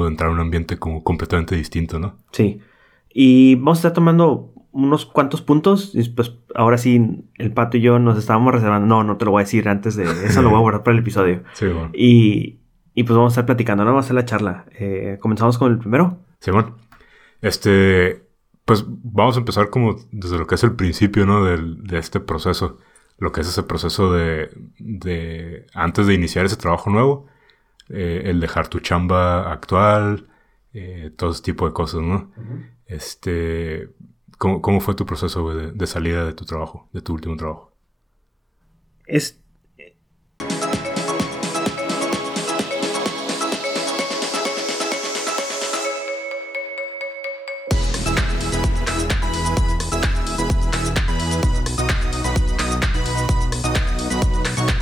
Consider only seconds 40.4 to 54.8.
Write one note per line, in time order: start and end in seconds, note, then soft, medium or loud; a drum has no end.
40.40 40.59 C#2 medium
40.40 40.93 C#3 medium
40.40 40.93 E3 medium
40.40 45.81 E3 medium
40.40 40.94 G#3 medium
40.40 43.95 G#3 medium
40.40 45.81 C#4 medium
40.40 40.94 E4 medium
40.40 riser medium
40.50 snare medium
40.50 open hi-hat loud
40.61 41.06 C#2 loud
40.61 41.05 E4 medium
40.61 41.05 G#4 medium
40.61 41.05 E5 medium
40.61 41.05 E6 medium
40.61 closed hi-hat soft
40.61 shaker medium
40.73 kick loud
40.73 snare medium
40.73 closed hi-hat soft
40.73 shaker medium
40.85 40.98 C#5 medium
40.85 closed hi-hat soft
40.85 shaker soft
40.95 41.17 C#3 medium
40.95 41.18 E3 medium
40.95 41.18 G#3 medium
40.95 41.18 E4 medium
40.95 snare medium
40.95 open hi-hat medium
41.08 41.17 C#2 loud
41.08 41.18 E4 medium
41.08 41.18 G#4 medium
41.08 41.18 C#5 medium
41.08 41.18 C#6 medium
41.08 closed hi-hat soft
41.08 shaker medium
41.18 41.52 C#2 loud
41.18 41.86 C#3 medium
41.18 41.86 E3 medium
41.18 41.87 G#3 medium
41.18 41.35 E4 medium
41.18 41.87 E4 medium
41.18 41.35 G#4 medium
41.18 41.35 C#5 loud
41.18 41.35 C#6 loud
41.18 kick loud
41.18 snare medium
41.18 closed hi-hat soft
41.18 shaker medium
41.31 closed hi-hat soft
41.31 shaker soft
41.43 snare medium
41.43 open hi-hat loud
41.55 41.99 C#2 medium
41.55 41.98 E4 medium
41.55 41.98 G#4 medium
41.55 41.98 E5 medium
41.55 41.98 E6 medium
41.55 closed hi-hat soft
41.55 shaker medium
41.66 kick loud
41.66 snare medium
41.66 closed hi-hat medium
41.66 shaker medium
41.78 41.91 C#5 medium
41.78 closed hi-hat soft
41.78 shaker soft
41.88 42.10 C#3 medium
41.88 42.11 E3 medium
41.88 42.11 G#3 medium
41.88 42.11 E4 medium
41.88 snare medium
41.88 open hi-hat medium
42.01 42.10 C#2 medium
42.01 42.11 E4 medium
42.01 42.11 G#4 medium
42.01 42.11 C#5 medium
42.01 42.11 C#6 medium
42.01 closed hi-hat medium
42.01 shaker medium
42.11 42.45 C#2 loud
42.11 42.79 C#3 medium
42.11 42.79 E3 medium
42.11 42.80 G#3 medium
42.11 42.28 E4 medium
42.11 42.80 E4 medium
42.11 42.28 G#4 medium
42.11 42.28 C#5 loud
42.11 42.28 C#6 loud
42.11 kick loud
42.11 snare medium
42.11 closed hi-hat soft
42.11 shaker medium
42.24 closed hi-hat soft
42.24 shaker soft
42.36 snare medium
42.36 open hi-hat loud
42.48 42.92 C#2 medium
42.48 42.91 E4 medium
42.48 42.91 G#4 medium
42.48 42.91 E5 medium
42.48 42.91 E6 medium
42.48 closed hi-hat medium
42.48 shaker medium
42.59 kick loud
42.59 snare medium
42.59 closed hi-hat medium
42.59 shaker medium
42.71 42.84 C#5 medium
42.71 closed hi-hat soft
42.71 shaker soft
42.81 43.03 C#3 medium
42.81 43.04 E3 medium
42.81 43.04 G#3 medium
42.81 43.04 E4 medium
42.81 snare medium
42.81 open hi-hat medium
42.94 43.03 C#2 loud
42.94 43.04 E4 medium
42.94 43.04 G#4 medium
42.94 43.04 C#5 medium
42.94 43.04 C#6 medium
42.94 closed hi-hat medium
42.94 shaker medium
43.04 43.38 C#2 loud
43.04 43.72 C#3 medium
43.04 43.72 E3 medium
43.04 43.73 G#3 medium
43.04 43.21 E4 medium
43.04 43.73 E4 medium
43.04 43.21 G#4 medium
43.04 43.21 C#5 loud
43.04 43.21 C#6 loud
43.04 kick loud
43.04 snare medium
43.04 closed hi-hat medium
43.04 shaker medium
43.17 closed hi-hat soft
43.17 shaker soft
43.29 snare medium
43.29 open hi-hat loud
43.41 43.85 C#2 loud
43.41 43.84 E4 medium
43.41 43.84 G#4 medium
43.41 43.84 E5 medium
43.41 43.84 E6 loud
43.41 closed hi-hat medium
43.41 shaker medium
43.52 kick loud
43.52 snare medium
43.52 closed hi-hat medium
43.52 shaker medium
43.64 43.77 C#5 medium
43.64 closed hi-hat soft
43.64 shaker soft
43.74 43.96 C#3 medium
43.74 43.97 E3 medium
43.74 43.97 G#3 medium
43.74 43.97 E4 medium
43.74 snare medium
43.74 open hi-hat medium
43.87 43.96 C#2 loud
43.87 43.97 E4 medium
43.87 43.97 G#4 medium
43.87 43.97 C#5 medium
43.87 43.97 C#6 medium
43.87 closed hi-hat medium
43.87 shaker medium
43.98 44.31 A1 loud
43.98 44.43 C#3 medium
43.98 44.43 E3 medium
43.98 44.44 G#3 medium
43.98 44.14 E4 medium
43.98 44.44 E4 medium
43.98 44.14 G#4 medium
43.98 44.14 C#5 loud
43.98 44.12 C#5 medium
43.98 44.14 C#6 loud
43.98 kick loud
43.98 snare medium
43.98 closed hi-hat medium
43.98 shaker medium
44.10 snare medium
44.10 closed hi-hat soft
44.10 shaker soft
44.22 snare medium
44.22 open hi-hat loud
44.34 44.43 A1 loud
44.34 44.43 E4 medium
44.34 44.43 G#4 medium
44.34 44.43 E5 medium
44.34 44.43 E6 medium
44.34 snare medium
44.34 closed hi-hat medium
44.34 shaker medium
44.44 44.78 A1 loud
44.44 44.89 C#3 medium
44.44 44.90 E3 medium
44.44 44.90 G#3 medium
44.44 44.61 E4 loud
44.44 44.61 G#4 medium
44.44 44.61 C#5 loud
44.44 44.58 C#5 medium
44.44 44.61 C#6 loud
44.44 kick loud
44.44 snare loud
44.44 closed hi-hat medium
44.44 shaker medium
44.57 snare medium
44.57 closed hi-hat soft
44.57 shaker soft
44.69 snare loud
44.69 open hi-hat medium
44.80 44.89 A1 loud
44.80 44.90 E4 medium
44.80 44.90 G#4 medium
44.80 44.90 E5 loud
44.80 44.90 E6 medium
44.80 snare medium
44.80 closed hi-hat medium
44.80 shaker medium
44.91 45.24 A1 loud
44.91 45.36 C#3 medium
44.91 45.36 E3 medium
44.91 45.37 G#3 medium
44.91 45.07 E4 loud
44.91 45.37 E4 medium
44.91 45.07 G#4 medium
44.91 45.05 C#5 medium
44.91 45.07 C#5 loud
44.91 45.07 C#6 loud
44.91 kick loud
44.91 snare loud
44.91 closed hi-hat medium
44.91 shaker medium
45.03 snare medium
45.03 closed hi-hat soft
45.03 shaker soft
45.15 snare loud
45.15 open hi-hat loud
45.27 45.36 A1 loud
45.27 45.36 E4 medium
45.27 45.36 G#4 medium
45.27 45.36 E5 medium
45.27 45.36 E6 medium
45.27 snare medium
45.27 closed hi-hat medium
45.27 shaker medium
45.37 45.71 A1 loud
45.37 45.82 C#3 medium
45.37 45.83 E3 medium
45.37 45.83 G#3 medium
45.37 45.54 E4 loud
45.37 45.84 E4 medium
45.37 45.54 G#4 medium
45.37 45.51 C#5 medium
45.37 45.54 C#5 loud
45.37 45.54 C#6 loud
45.37 kick loud
45.37 snare loud
45.37 closed hi-hat medium
45.37 shaker medium
45.50 snare medium
45.50 closed hi-hat soft
45.50 shaker soft
45.61 snare loud
45.61 open hi-hat medium
45.73 45.82 A1 loud
45.73 45.83 E4 medium
45.73 45.83 G#4 medium
45.73 45.83 E5 loud
45.73 45.83 E6 loud
45.73 snare medium
45.73 closed hi-hat medium
45.73 shaker medium
45.85 45.98 C#5 medium
46.08 46.21 C#5 medium
46.31 46.44 C#5 medium
46.55 46.68 C#5 loud
46.78 46.91 C#5 loud
47.01 47.14 C#5 loud
47.24 47.37 C#5 loud
47.48 47.61 C#5 loud
47.71 48.03 E1 loud
47.71 47.86 E4 loud
47.71 47.86 G#4 medium
47.71 47.86 B4 loud
47.71 47.86 B5 loud
47.71 kick loud
47.71 closed hi-hat medium
47.71 crash loud
47.71 downlifter medium
47.71 shaker medium
47.82 closed hi-hat soft
47.82 shaker soft
47.94 cross-stick medium
47.94 open hi-hat loud
48.06 48.50 E1 loud
48.06 48.49 E4 medium
48.06 48.49 G#4 medium
48.06 48.49 E5 loud
48.06 48.49 E6 medium
48.06 closed hi-hat medium
48.06 shaker medium
48.17 kick loud
48.17 clap loud
48.17 closed hi-hat medium
48.17 shaker medium
48.29 closed hi-hat soft
48.29 shaker soft
48.41 open hi-hat medium
48.52 48.85 E1 loud
48.52 48.84 E4 medium
48.52 48.84 G#4 medium
48.52 48.84 B4 medium
48.52 48.84 B5 medium
48.52 closed hi-hat medium
48.52 shaker medium
48.64 kick loud
48.64 closed hi-hat medium
48.64 shaker medium
48.75 closed hi-hat soft
48.75 shaker soft
48.87 49.20 E1 loud
48.87 49.03 E4 medium
48.87 49.03 G#4 medium
48.87 49.02 E5 medium
48.87 49.03 E6 medium
48.87 cross-stick medium
48.87 clap medium
48.87 open hi-hat loud
48.99 closed hi-hat medium
48.99 shaker medium
49.10 kick loud
49.10 clap loud
49.10 closed hi-hat medium
49.10 shaker medium
49.22 49.55 E1 medium
49.22 49.54 E4 medium
49.22 49.54 G#4 medium
49.22 49.54 B4 loud
49.22 49.54 B5 loud
49.22 closed hi-hat soft
49.22 shaker soft
49.34 open hi-hat medium
49.45 closed hi-hat medium
49.45 shaker medium
49.57 49.89 E1 loud
49.57 49.72 E4 medium
49.57 49.72 G#4 medium
49.57 49.72 B4 loud
49.57 49.72 B5 loud
49.57 kick loud
49.57 closed hi-hat medium
49.57 shaker medium
49.68 closed hi-hat soft
49.68 shaker soft
49.80 cross-stick medium
49.80 open hi-hat loud
49.92 50.36 E1 medium
49.92 50.35 E4 medium
49.92 50.35 G#4 medium
49.92 50.35 E5 medium
49.92 50.35 E6 loud
49.92 closed hi-hat medium
49.92 shaker medium
50.03 kick loud
50.03 clap loud
50.03 closed hi-hat medium
50.03 shaker medium
50.15 closed hi-hat soft
50.15 shaker soft
50.27 open hi-hat loud
50.38 50.71 E1 loud
50.38 50.70 E4 medium
50.38 50.70 G#4 medium
50.38 50.70 B4 medium
50.38 50.70 B5 medium
50.38 closed hi-hat medium
50.38 shaker medium
50.50 kick loud
50.50 closed hi-hat medium
50.50 shaker medium
50.62 closed hi-hat soft
50.62 shaker soft
50.73 51.06 E1 loud
50.73 50.89 E4 medium
50.73 50.89 G#4 medium
50.73 50.89 E5 medium
50.73 50.89 E6 medium
50.73 cross-stick medium
50.73 clap medium
50.73 open hi-hat loud
50.85 closed hi-hat medium
50.85 shaker medium
50.96 kick loud
50.96 clap loud
50.96 closed hi-hat medium
50.96 shaker medium
51.08 51.41 E2 loud
51.08 51.40 E4 medium
51.08 51.40 G#4 medium
51.08 51.40 B4 loud
51.08 51.40 B5 loud
51.08 closed hi-hat soft
51.08 shaker soft
51.20 open hi-hat medium
51.31 closed hi-hat medium
51.31 shaker medium
51.43 51.75 B1 loud
51.43 51.58 D#4 medium
51.43 51.58 F#4 medium
51.43 51.58 B4 loud
51.43 51.58 B5 loud
51.43 kick loud
51.43 closed hi-hat soft
51.43 shaker medium
51.55 closed hi-hat soft
51.55 shaker soft
51.66 cross-stick medium
51.66 open hi-hat loud
51.78 52.22 B1 loud
51.78 52.22 D#4 medium
51.78 52.22 F#4 medium
51.78 52.22 D#5 loud
51.78 52.22 D#6 loud
51.78 closed hi-hat medium
51.78 shaker medium
51.89 kick loud
51.89 clap loud
51.89 closed hi-hat medium
51.89 shaker medium
52.01 closed hi-hat soft
52.01 shaker soft
52.13 open hi-hat loud
52.24 52.57 B1 loud
52.24 52.56 D#4 medium
52.24 52.56 F#4 medium
52.24 52.56 B4 medium
52.24 52.56 B5 medium
52.24 closed hi-hat medium
52.24 shaker medium
52.36 kick loud
52.36 closed hi-hat medium
52.36 shaker medium
52.48 closed hi-hat soft
52.48 shaker soft
52.59 52.92 B1 loud
52.59 52.75 D#4 medium
52.59 52.75 F#4 medium
52.59 52.75 D#5 medium
52.59 52.75 D#6 medium
52.59 cross-stick medium
52.59 clap medium
52.59 open hi-hat loud
52.71 closed hi-hat soft
52.71 shaker medium
52.82 kick loud
52.82 clap loud
52.82 closed hi-hat medium
52.82 shaker medium
52.94 53.27 B1 loud
52.94 53.26 D#4 loud
52.94 53.26 F#4 medium
52.94 53.26 B4 loud
52.94 53.26 B5 loud
52.94 closed hi-hat soft
52.94 shaker soft
53.06 open hi-hat loud
53.17 closed hi-hat medium
53.17 shaker medium
53.29 53.61 B1 loud
53.29 53.44 D#4 loud
53.29 53.44 F#4 medium
53.29 53.44 B4 loud
53.29 53.44 B5 loud
53.29 kick loud
53.29 closed hi-hat soft
53.29 shaker medium
53.41 closed hi-hat soft
53.41 shaker soft
53.52 cross-stick medium
53.52 open hi-hat loud
53.64 54.08 B1 loud
53.64 54.08 D#4 medium
53.64 54.08 F#4 medium
53.64 54.08 D#5 loud
53.64 54.08 D#6 medium
53.64 shaker medium
53.75 kick loud
53.75 clap loud
53.75 closed hi-hat medium
53.75 shaker medium
53.87 closed hi-hat soft
53.87 shaker soft
53.99 open hi-hat loud
54.10 54.55 B1 loud
54.10 54.42 D#4 medium
54.10 54.42 F#4 medium
54.10 54.42 B4 medium
54.10 54.42 B5 medium
54.10 closed hi-hat medium
54.10 shaker medium
54.22 kick loud
54.22 closed hi-hat medium
54.22 shaker medium
54.34 closed hi-hat soft
54.34 shaker soft
54.45 cross-stick medium
54.45 clap medium
54.45 open hi-hat loud
54.57 54.78 B1 loud
54.57 54.72 D#4 medium
54.57 54.72 F#4 medium
54.57 54.72 C#5 medium
54.57 54.72 C#6 loud
54.57 closed hi-hat medium
54.57 shaker medium
54.68 kick loud
54.68 clap loud
54.68 closed hi-hat medium
54.68 shaker medium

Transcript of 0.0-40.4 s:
de entrar a un ambiente como completamente distinto, ¿no? Sí. Y vamos a estar tomando unos cuantos puntos. Y pues ahora sí, el pato y yo nos estábamos reservando. No, no te lo voy a decir antes de eso, lo voy a guardar para el episodio. Sí, bueno. Y, y pues vamos a estar platicando, ¿no? Vamos a hacer la charla. Eh, Comenzamos con el primero. Simón. Este, pues vamos a empezar como desde lo que es el principio, ¿no? Del, de este proceso. Lo que es ese proceso de, de antes de iniciar ese trabajo nuevo, eh, el dejar tu chamba actual, eh, todo ese tipo de cosas, ¿no? Este, ¿cómo, ¿cómo fue tu proceso güey, de, de salida de tu trabajo, de tu último trabajo? Es, eh,